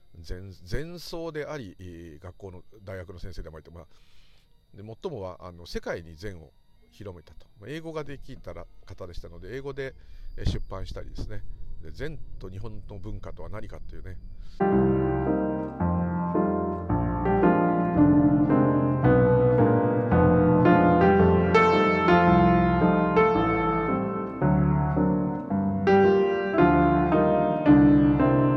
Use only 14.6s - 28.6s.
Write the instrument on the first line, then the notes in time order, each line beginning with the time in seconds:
grand piano
Already playing: G3 G4
14.72 C2
15.26 A#3 C4 D#4
15.80 F2
16.34 G3 A3 D#4 F4
16.89 A#1
17.25 G3 G4
17.42 F3 G#3 A#3 C4 D4 F4
17.95 F1 D3 D4
18.49 C3 G#3 A#3 C4 D4
19.03 B1 B2 B3
19.58 A#2 G#3 A#3 B3 D4
20.11 F1 F2 B2 B3
20.65 F3 G#3 B3 D4 F4
21.01 G3 G4
21.19 F2 A3
21.55 A3 A4
21.73 F3 G3 A3 D#4
22.08 F3 F4
22.27 C2
22.80 F3 G3 A3 D#4
23.16 A3 A4
23.35 A1
23.88 G3 A3 C4
24.41 D2 F#3
24.96 F#3 A#3 C4 D4
25.50 G2
25.87 G3 G4
26.04 G3 A#3 F4
26.53 E4
26.58 D2 D3 F3 F4
27.12 D#3 G3 A#3 D#4 F4
27.66 C2 D3 D4
28.19 C3 A#3 C4 D4 E4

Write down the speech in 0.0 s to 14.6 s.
前前奏であり学校の大学の先生でもあって、まあ、で最もはあの世界に禅を広めたと。英語ができたら方でしたので英語で出版したりですね。で禅と日本の文化とは何かっていうね。